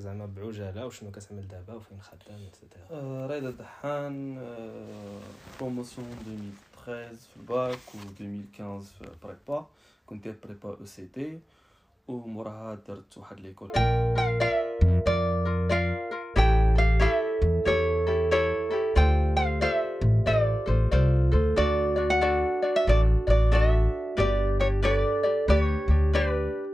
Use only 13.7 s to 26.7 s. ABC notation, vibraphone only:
X:1
M:4/4
L:1/8
Q:"Swing" 1/4=92
K:Dm
V:1 name="Vibraphone"
B8 | G2 A2 A4 | G6 F A | [K:D] F8 |
G2 A2 G4 |]